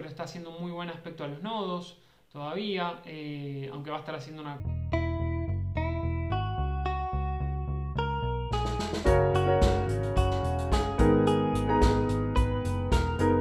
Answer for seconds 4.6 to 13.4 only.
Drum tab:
HH |----------------|----------------|x-x-x-xxx-xxx-x-|x-x-x-x-x-x-x-x-|
SD |----------------|------------oooo|----o----o--o---|----o-------o---|
BD |----------------|----------------|o---o---o---o-o-|----o---o---o---|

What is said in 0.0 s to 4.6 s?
pero está haciendo un muy buen aspecto a los nodos todavía, eh, aunque va a estar haciendo